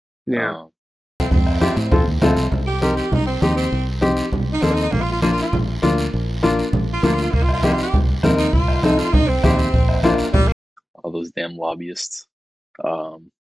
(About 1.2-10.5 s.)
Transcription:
1.31 F2 C4, bombo low, high conga, low conga, long guiro
1.47 bombo rim
1.61 C4 F4 G4, bombo rim, high conga, short guiro
1.77 A2, short guiro
1.91 F2 C4 F4 A4, bombo low, high conga, low conga, long guiro
2.07 D#2
2.22 D2 C4 F4 A4, bombo rim, high conga, low conga, short guiro
2.37 C2, short guiro
2.52 C2, high conga, low conga, long guiro
2.67 G4
2.82 C4 D#4 G4 A#4, high conga, short guiro
2.96 G4, short guiro
3.12 C2 D#4, high conga, low conga, long guiro
3.26 C4
3.41 D#2 C4 D#4 G4, high conga, short guiro
3.56 C4, short guiro
3.72 C2, high conga, long guiro
4.01 C4 D#4 G4, high conga, short guiro
4.17 short guiro
4.32 C2, high conga, low conga, long guiro
4.52 D#4
4.62 D#2 A#3 C4 D#4 A4, high conga, short guiro
4.72 D#4
4.77 short guiro
4.82 D#4
4.92 A#1 A#3, high conga, low conga, long guiro
5.01 F4
5.12 F4
5.22 A#3 D4 F4, high conga, short guiro
5.32 F4
5.38 F4, short guiro
5.52 A#1, high conga, low conga, long guiro
5.82 D2 A#3 D4 F4, high conga, short guiro
5.98 short guiro
6.13 A#1, high conga, long guiro
6.43 A#3 D4 F4, high conga, short guiro
6.59 short guiro
6.73 A#1, high conga, low conga, long guiro
6.93 F4
7.03 D2 A#3 D4 F4, high conga, short guiro
7.13 F4
7.18 short guiro
7.23 F4
7.33 C2 A#3, bombo low, high conga, long guiro
7.43 F4
7.49 bombo rim
7.53 F4
7.63 A#3 C4 D#4 G4, bombo rim, high conga, short guiro
7.73 F4
7.78 short guiro
7.82 G4
7.93 C2, bombo low, high conga, low conga, long guiro
8.23 D#2 C4 D#4 A#4, bombo rim, high conga, low conga, short guiro
8.37 D#4, short guiro
8.52 C2 F4, bombo low, high conga, long guiro
8.68 bombo rim
8.83 C4 D#4 A4, bombo rim, high conga, short guiro
8.97 F4, short guiro
9.12 C2 D#4, bombo low, high conga, low conga, long guiro
9.27 C4
9.44 D#2 C4 D#4 G4, bombo low, bombo rim, high conga, short guiro
9.59 short guiro
9.74 A#1, bombo low, high conga, long guiro
9.89 bombo rim
10.03 A#3 D4 F4, bombo rim, high conga, short guiro
10.18 short guiro
10.33 A#1 G3, bombo low, high conga, low conga, long guiro
10.48 A#3

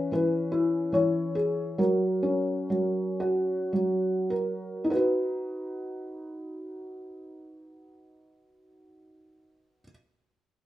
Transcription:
Already playing: E3 C#4 B4
0.12 E3 B4
0.52 E4
0.92 E3 C#5
1.35 G#4
1.78 F#3 A#4
2.23 C#4
2.70 F#3
3.20 F#4
3.73 F#3
4.30 A#4
4.84 D#4
4.90 F#4 B4
4.96 B4

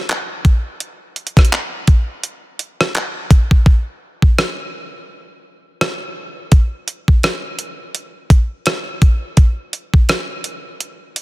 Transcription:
0.09 clap, closed hi-hat
0.45 kick, closed hi-hat
0.80 closed hi-hat
1.16 closed hi-hat
1.27 closed hi-hat
1.37 kick, cross-stick, closed hi-hat
1.45 closed hi-hat
1.52 clap, closed hi-hat
1.87 kick, closed hi-hat
2.23 closed hi-hat
2.59 closed hi-hat
2.81 cross-stick
2.95 clap, closed hi-hat
3.31 kick, closed hi-hat
3.51 kick
3.66 kick
4.22 kick
4.39 cross-stick
5.81 cross-stick
6.52 kick, closed hi-hat
6.88 closed hi-hat
7.08 kick
7.23 cross-stick, closed hi-hat
7.59 closed hi-hat
7.95 closed hi-hat
8.30 kick, closed hi-hat
8.66 cross-stick, closed hi-hat
9.02 kick, closed hi-hat
9.37 kick, closed hi-hat
9.73 closed hi-hat
9.94 kick
10.09 cross-stick, closed hi-hat
10.44 closed hi-hat
10.80 closed hi-hat
11.16 closed hi-hat

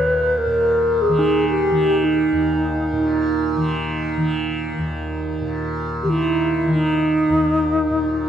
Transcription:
Already playing: D#2 A#2 D#3 B4
0.38 A#4
0.46 A#2
1.01 G#4
1.09 D#3
1.19 D#4
1.49 G4
1.71 D#3
2.04 D#4
2.32 D#2
2.93 A#2
3.56 D#3
4.17 D#3
4.78 D#2
5.41 A#2
6.03 D#3 G4
6.10 E4
6.67 D#3
6.75 D#4
7.29 D#2
7.90 A#2

